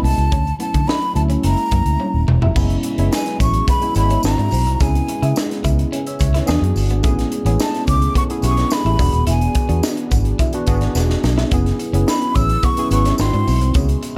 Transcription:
Already playing: G#3 B3 C#4 E4 F#4
0.03 C2 B3 A5, open hi-hat
0.18 C#2, closed hi-hat
0.32 D2 C#4, kick, closed hi-hat
0.47 closed hi-hat
0.59 F#3 A3 B3 C#4 E4 A5, closed hi-hat
0.74 D3, muted clean electric guitar stroke, kick, closed hi-hat
0.88 C#4 B5, snare
1.02 closed hi-hat
1.15 D2 F#3 A3 C#4 E4 A5, muted clean electric guitar stroke, closed hi-hat
1.29 F#3 A3 C#4 E4, closed hi-hat
1.43 F#1 G#3 A#3 C#4 E4 A#5, closed hi-hat
1.57 closed hi-hat
1.71 F#2 A#3, kick, closed hi-hat
1.86 D2, closed hi-hat
2.00 C#4, high tom
2.14 D#1
2.28 E1, muted clean electric guitar stroke, mid tom
2.42 F1 E4, floor tom
2.55 F#1 F#3 G#3 B3 C#4 E4 G#4 B4, kick, crash, tambourine
2.70 closed hi-hat
2.83 muted clean electric guitar stroke, closed hi-hat
2.98 F#1 G#3 B3 C#4 E4, closed hi-hat
3.12 G#5, snare, tambourine
3.26 snare, closed hi-hat
3.40 A1 C#4 C#6, kick, closed hi-hat, tambourine
3.54 closed hi-hat
3.68 B3 B5, kick, closed hi-hat, tambourine
3.81 G#3 B3 C#4 E4, closed hi-hat
3.95 G#1 G#3 B3 C#4 E4 B5, muted clean electric guitar stroke, closed hi-hat, tambourine
4.10 C#4, closed hi-hat
4.23 G#1 G#3 C4 D#4 E4 F#4 A#5, muted clean electric guitar stroke, snare, tambourine
4.38 G#2 D4, closed hi-hat
4.51 B1 C4, open hi-hat, tambourine
4.66 C2, closed hi-hat
4.80 C#2 C#3 G#3 B3 C#4 E4 G#4 G#5, kick, closed hi-hat, tambourine
4.95 closed hi-hat
5.08 muted clean electric guitar stroke, closed hi-hat
5.22 C#3 B3 C#4 E4 G#4, closed hi-hat
5.36 snare, tambourine
5.51 snare, closed hi-hat
5.64 C#2 E4, kick, closed hi-hat, tambourine
5.79 closed hi-hat
5.92 C#4 E5 G#5, closed hi-hat
6.07 C#5 E5, closed hi-hat
6.19 C#2 C#5, muted clean electric guitar stroke, kick, closed hi-hat, tambourine
6.34 E4 G#4 B4, snare, closed hi-hat
6.46 E2 E3 B3 D4 F#4 G#4, snare, tambourine
6.62 F#2, closed hi-hat
6.76 G1, muted clean electric guitar stroke, open hi-hat, tambourine
6.90 G#1 B3, closed hi-hat
7.03 A1 G#3 A3 B3 C#4 E4 G#4, kick, closed hi-hat, tambourine
7.19 snare, closed hi-hat
7.32 muted clean electric guitar stroke, closed hi-hat
7.45 A1 B3 C#4 E4 G#4, closed hi-hat
7.60 A5, snare, tambourine
7.74 snare, closed hi-hat
7.87 C#2 C#4 D6, kick, closed hi-hat, tambourine
8.02 closed hi-hat
8.15 B3 C#6, kick, closed hi-hat
8.29 B3 C#4 E4 G#4, closed hi-hat
8.42 B1 B3 C#4 E4 G4 C#6, muted clean electric guitar stroke, closed hi-hat, tambourine
8.51 G#4
8.57 C#4, snare, closed hi-hat
8.70 B5, muted clean electric guitar stroke, snare, tambourine
8.85 A1 E4, closed hi-hat
8.99 E1 E3 B3 D4 F#4 G#4, kick, open hi-hat, tambourine
9.13 D#1, closed hi-hat
9.27 E1 E4 G#5, closed hi-hat, tambourine
9.41 closed hi-hat
9.55 muted clean electric guitar stroke, kick, closed hi-hat, tambourine
9.69 E2 B3 D4 F#4 G#4, closed hi-hat
9.83 snare, tambourine
9.97 closed hi-hat
10.11 G#1 B3, kick, closed hi-hat, tambourine
10.25 closed hi-hat
10.39 E4, kick, closed hi-hat, tambourine
10.53 B3 D4 F#4 B4, closed hi-hat
10.67 G#1 B3 D4 F#4 G#4, muted clean electric guitar stroke, kick, closed hi-hat, tambourine
10.81 D4, snare, closed hi-hat
10.95 E1 B3, snare, tambourine
11.10 snare
11.24 B1, muted clean electric guitar stroke, snare, tambourine
11.38 E4, snare
11.51 F#1 F#3 B3 C#4 E4 G#4 B4, kick, closed hi-hat, tambourine
11.66 snare, closed hi-hat
11.79 muted clean electric guitar stroke, closed hi-hat, tambourine
11.93 F#1 B3 C#4 E4 G#4, closed hi-hat
12.08 B5, snare, tambourine
12.22 closed hi-hat
12.35 A1 C#4 E6, kick, closed hi-hat, tambourine
12.49 closed hi-hat
12.63 B3 C#6, kick, closed hi-hat
12.77 B3 C#4 E4 G#4, closed hi-hat
12.91 G#1 B3 C#4 E4 B4 C#6, muted clean electric guitar stroke, closed hi-hat, tambourine
13.05 C#4, snare, closed hi-hat
13.18 G#1 G#3 C4 D#4 E4 F#4 C6, muted clean electric guitar stroke, snare, tambourine
13.33 G#2 D4, closed hi-hat
13.47 B1 C4, open hi-hat, tambourine
13.61 C2, closed hi-hat
13.74 C#2 C#3 G#3 B3 C#4 E4 G#4, kick, closed hi-hat, tambourine
13.89 closed hi-hat
14.03 muted clean electric guitar stroke, closed hi-hat, tambourine

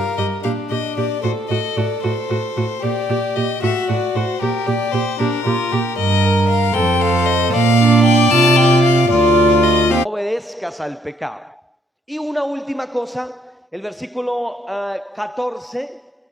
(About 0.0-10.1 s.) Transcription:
Already playing: A#4 F5
0.18 G2 G4 D#5
0.44 A#2 D4 G4 F5
0.70 A#2 G4 D#5
0.97 A#2 G4 D5
1.23 A2 F#4 A4 C5
1.49 A2 F#4 D#5
1.77 A2 F#4 D5
2.04 A2 F#4 C5
2.30 A2 F#4
2.57 A2 F#4
2.82 A#2 G4 D5
3.09 A#2 G4
3.36 A#2 G4 D#5
3.62 A2 F#4 E5
3.89 A2 F#4 D5
4.15 A2 F#4 C5
4.41 A#2 G4 A#4
4.67 A#2 G4 D5
4.92 A#2 G4 C5
5.19 A#2 D4 G4 A#4
5.45 A#2 F4 G4
5.72 A#2 G4
5.97 G2 A#4 D#5
6.24 A#4
6.49 F5
6.74 F2 A4 C5 G5
7.01 A4 F5
7.26 D#5
7.52 A#2 D5 F5
7.79 D4
8.04 G5
8.31 C3 F4 A5
8.56 F4 G5
8.83 F5
9.09 D2 F4 D5
9.63 D#5
9.90 D#2 C4 G4 F5

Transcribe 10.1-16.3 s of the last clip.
obedezcas al pecado. Y una última cosa, el versículo 14 ah,